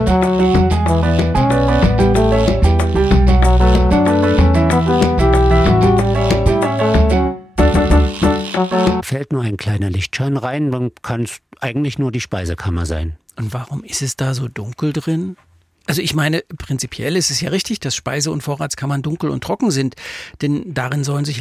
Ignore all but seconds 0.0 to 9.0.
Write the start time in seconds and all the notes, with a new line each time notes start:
0.06 D2 F#3 F#4 F#5, high conga, short guiro, maracas
0.21 high bongo, high conga, long guiro, maracas
0.39 F#3 F#4 F#5, high bongo, high conga, maracas
0.54 E2, high bongo, low bongo, high conga, short guiro, maracas
0.70 G#3 G#4 G#5, high bongo, high conga, short guiro, maracas
0.86 E3, high bongo, high conga, long guiro, maracas
1.02 E3 B3 B4 D5, high conga, maracas
1.18 high bongo, high conga, short guiro, maracas
1.34 B1 G#3 C#4 G#4 G#5, high conga, short guiro, maracas
1.50 B3 B4 D5, high bongo, high conga, long guiro, maracas
1.68 B3 B4 D5, high conga, maracas
1.82 A1 B3, high bongo, low bongo, high conga, short guiro, maracas
1.98 G3 G4 G5, high conga, short guiro, maracas
2.14 G3 A3 G4 G5, high bongo, high conga, long guiro, maracas
2.31 C#4 C#5 E5, high bongo, high conga, maracas
2.46 G3, high bongo, high conga, short guiro, maracas
2.62 E2 E3 G3 G4 G5, high conga, short guiro, maracas
2.79 high bongo, high conga, long guiro, maracas
2.94 C#2 G3 G4 G5, high bongo, high conga, maracas
3.11 B1, high bongo, low bongo, high conga, short guiro, maracas
3.27 F#3 F#4 F#5, high bongo, high conga, short guiro, maracas
3.43 F#3, high bongo, high conga, long guiro, maracas
3.59 F#3 A3 A4 B4, high conga, maracas
3.75 high bongo, high conga, short guiro, maracas
3.90 F#2 F#3 D4 F#4 F#5, high conga, short guiro, maracas
4.05 A3 A4 B4, high bongo, high conga, long guiro, maracas
4.23 A3 A4 B4, high conga, maracas
4.38 E2 C#4, high bongo, low bongo, high conga, short guiro, maracas
4.54 E3 E4 E5, short guiro, maracas
4.69 E3 B3 E4 E5, high bongo, high conga, long guiro, maracas
4.86 G3 B3 G4 B4, high bongo, high conga, maracas
5.01 high bongo, high conga, short guiro, maracas
5.17 B1 E3 E4 G4 E5, high conga, short guiro, maracas
5.33 high bongo, high conga, long guiro, maracas
5.50 E3 E4 E5, high bongo, high conga, maracas
5.65 A1 F#4, high bongo, low bongo, high conga, short guiro, maracas
5.81 G3 G4 G5, high bongo, high conga, short guiro, maracas
5.97 G3, high bongo, high conga, long guiro, maracas
6.14 G3 C#4 C#5 E5, high conga, maracas
6.29 high bongo, high conga, short guiro, maracas
6.45 A2 G3 E4 G4 G5, high conga, short guiro, maracas
6.62 C#4 C#5 E5, high bongo, high conga, long guiro, maracas
6.78 A3 C#4 C#5 E5, high conga, maracas
6.94 D2, high bongo, low bongo, high conga, short guiro, maracas
7.09 F#3 F#4 F#5, short guiro, maracas
7.14 C#4
7.58 D2 D4 F#4 A4, high bongo, high conga, long guiro, maracas
7.74 D2 D4 F#4 A4, high bongo, high conga, long guiro, maracas
7.90 D2 D4 F#4 A4, high bongo, high conga, long guiro, maracas
8.22 D2 D4 F#4 A4, high bongo, high conga, long guiro, maracas
8.54 F#3, high bongo, high conga, long guiro
8.71 F#3 A3 A4 C#5, high conga
8.86 high bongo, high conga, short guiro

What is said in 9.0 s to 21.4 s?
fällt nur ein kleiner Lichtschein rein, dann kann es eigentlich nur die Speisekammer sein. Und warum ist es da so dunkel drin? Also ich meine, prinzipiell ist es ja richtig, dass Speise- und Vorratskammern dunkel und trocken sind, denn darin sollen sich